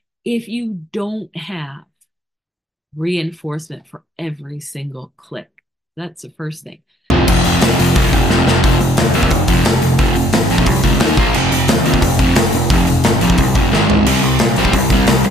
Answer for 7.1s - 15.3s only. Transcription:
7.10 picked electric bass F1, overdriven electric guitar F2 C3 F3, floor tom
7.27 picked electric bass F1, overdriven electric guitar F2 C3 F3, kick, crash
7.44 picked electric bass F1, overdriven electric guitar F2 C3 F3, open hi-hat
7.61 picked electric bass F1, overdriven electric guitar F2 C3 F3, snare, open hi-hat
7.79 picked electric bass F1, overdriven electric guitar F2 C3 F3, open hi-hat
7.96 picked electric bass C2, overdriven electric guitar F2 C3 F3, kick, open hi-hat
8.13 picked electric bass F1, overdriven electric guitar F2 C3 F3, kick, open hi-hat
8.29 picked electric bass F1, overdriven electric guitar F2 C3 F3, snare
8.46 picked electric bass F1, overdriven electric guitar F2 C3 F3, snare
8.62 picked electric bass F1, overdriven electric guitar F2 C3 F3, kick, open hi-hat
8.80 picked electric bass F1, overdriven electric guitar F2 C3, open hi-hat
8.97 picked electric bass D#2, overdriven electric guitar F2 C3, snare, open hi-hat
9.14 picked electric bass D#2, overdriven electric guitar F2 C3 F3, open hi-hat
9.23 kick
9.31 picked electric bass F1, overdriven electric guitar F2 C3, kick, open hi-hat
9.48 overdriven electric guitar F2 C3 F3, kick, open hi-hat
9.65 picked electric bass F1, overdriven electric guitar F2 C3, snare, open hi-hat
9.82 picked electric bass F1, overdriven electric guitar F2 C3, open hi-hat
9.99 picked electric bass F1, overdriven electric guitar F2 C3 F3, kick, open hi-hat
10.15 overdriven electric guitar F2 C3, open hi-hat
10.33 picked electric bass G#1, overdriven electric guitar F2 C3, snare, open hi-hat
10.50 picked electric bass A#1, overdriven electric guitar F2 C3 F3, open hi-hat
10.58 kick
10.66 picked electric bass C2, overdriven electric guitar F2 C3, kick, open hi-hat
10.84 picked electric bass C#2, overdriven electric guitar F2 C3 F3, kick, open hi-hat
11.00 picked electric bass D#2, overdriven electric guitar D#3 A#3 D#4, snare, open hi-hat
11.17 picked electric bass A#1, overdriven electric guitar A#2 F3 A#3, kick, open hi-hat
11.34 picked electric bass F1, overdriven electric guitar F2 C3 F3, crash
11.52 picked electric bass F1, overdriven electric guitar F2 C3, open hi-hat
11.68 picked electric bass D#2, overdriven electric guitar F2 C3, snare, open hi-hat
11.85 picked electric bass D#2, overdriven electric guitar F2 C3 F3, open hi-hat
11.94 kick
12.02 picked electric bass F1, overdriven electric guitar F2 C3, kick, open hi-hat
12.19 overdriven electric guitar F2 C3 F3, kick, open hi-hat
12.36 picked electric bass F1, overdriven electric guitar F2 C3, snare, open hi-hat
12.53 picked electric bass F1, overdriven electric guitar F2 C3, open hi-hat
12.70 picked electric bass F1, overdriven electric guitar F2 C3 F3, kick, open hi-hat
12.87 overdriven electric guitar F2 C3, open hi-hat
13.04 picked electric bass G#1, overdriven electric guitar F2 C3, snare, open hi-hat
13.21 picked electric bass A#1, overdriven electric guitar F2 C3 F3, open hi-hat
13.30 kick
13.38 picked electric bass C2, overdriven electric guitar F2 C3, kick, open hi-hat
13.55 picked electric bass F1, overdriven electric guitar F2 C3 F3, kick, open hi-hat
13.71 picked electric bass G#1, overdriven electric guitar G#2 D#3 G#3, snare
13.88 picked electric bass G#1, overdriven electric guitar G#2 D#3 G#3, floor tom
14.05 picked electric bass C2, overdriven electric guitar C3 G3 C4, open hi-hat, crash
14.22 picked electric bass C2, overdriven electric guitar C3 G3, open hi-hat
14.39 picked electric bass A#2, overdriven electric guitar C3 G3, snare, open hi-hat
14.56 picked electric bass A#1, overdriven electric guitar C3 G3 C4, open hi-hat
14.65 kick
14.73 picked electric bass C2, overdriven electric guitar C3 G3, kick, open hi-hat
14.90 overdriven electric guitar C3 G3 C4, kick, open hi-hat
15.07 picked electric bass C2, overdriven electric guitar C3 G3, snare, open hi-hat
15.24 picked electric bass C2, overdriven electric guitar C3 G3, open hi-hat

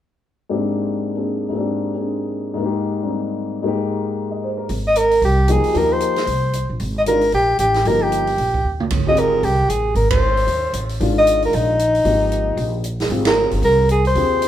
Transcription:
0.49 grand piano G#2 G#3 A#3 C4 D4 G4
1.16 grand piano A#3 C4 D4 G#4
1.49 grand piano G#2 G#3
1.53 grand piano A#3 C4
1.58 grand piano D4 G4
1.95 grand piano A#3 C4 D4 G#4
2.54 grand piano G#2 G#3
2.59 grand piano A#3 D#4
2.65 grand piano G4
3.03 grand piano G3 C4 D#4
3.63 grand piano G#2 G#3 A#3 D#4
3.68 grand piano G4
4.31 grand piano D#5
4.44 grand piano C5
4.57 grand piano A#4
4.69 upright bass G#1, open hi-hat
4.87 soprano saxophone D#5
4.96 soprano saxophone A#4, closed hi-hat
5.11 open hi-hat
5.22 upright bass C2, soprano saxophone G4, open hi-hat
5.48 grand piano F3 A#3 D#4 G4, soprano saxophone G#4, closed hi-hat
5.64 open hi-hat
5.74 upright bass D#2, grand piano F3 A#3 D#4 G4, soprano saxophone A#4, open hi-hat
5.93 soprano saxophone C5
6.00 closed hi-hat
6.16 snare, open hi-hat
6.27 upright bass C2, open hi-hat
6.53 closed hi-hat
6.69 upright bass A#1
6.80 upright bass G#1, open hi-hat
6.98 soprano saxophone D#5
7.06 grand piano D#3 G#3 D4 F4, soprano saxophone A#4, closed hi-hat
7.21 open hi-hat
7.32 upright bass A#1, soprano saxophone G4, open hi-hat
7.59 upright bass A1, soprano saxophone G4, closed hi-hat
7.74 snare, open hi-hat
7.85 upright bass G1, grand piano F3 A#3 D#4 G4, soprano saxophone A#4, open hi-hat
8.03 soprano saxophone G4
8.12 closed hi-hat
8.27 open hi-hat
8.38 upright bass A#1, open hi-hat
8.54 kick
8.64 upright bass D#2
8.80 mid tom
8.90 upright bass G#1, kick, ride
9.06 grand piano C4 F4 G4 G#4, soprano saxophone D#5, kick
9.17 soprano saxophone A#4, closed hi-hat
9.43 upright bass C2, soprano saxophone G4, open hi-hat
9.69 upright bass A1, soprano saxophone G#4, closed hi-hat
9.95 upright bass G#1, soprano saxophone A#4, open hi-hat
10.11 soprano saxophone C5, kick, ride
10.37 open hi-hat
10.47 upright bass D#2, open hi-hat
10.73 upright bass A1, closed hi-hat
10.89 open hi-hat
11.00 upright bass G#1, grand piano D#3 G#3 D4 F4, open hi-hat
11.18 soprano saxophone D#5
11.27 closed hi-hat
11.42 soprano saxophone A#4, open hi-hat
11.53 upright bass A#1, soprano saxophone D#4, open hi-hat
11.79 closed hi-hat
11.95 open hi-hat
12.05 upright bass G#1, grand piano F3 A#3 D#4 G4, open hi-hat
12.32 closed hi-hat
12.57 upright bass A#1, open hi-hat
12.84 closed hi-hat
13.00 snare, open hi-hat
13.10 upright bass G#1, grand piano C4 F4 G4 G#4, open hi-hat
13.25 soprano saxophone A#4, snare, ride
13.51 upright bass G1, open hi-hat
13.62 upright bass C2, soprano saxophone A#4, open hi-hat
13.89 soprano saxophone G#4, closed hi-hat
14.05 soprano saxophone C5, open hi-hat
14.15 upright bass D#2, grand piano C4 F4 G4 G#4, open hi-hat
14.42 closed hi-hat

